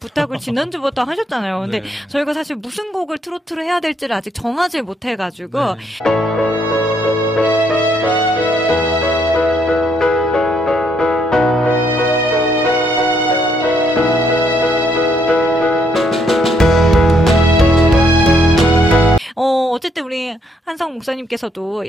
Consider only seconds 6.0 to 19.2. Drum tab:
CC |----------------|----------------|----------------|----------------|
RD |----------------|----------------|----------------|----------------|
CP |----------------|----------------|----------------|----------------|
SD |----------------|----------------|----------------|------------oooo|
BD |----------------|----------------|----------------|----------------|

CC |x---------------|
RD |--xxx-x-x-x-x-x-|
CP |----x-------x---|
SD |----o--o----o---|
BD |o-o---o-o-------|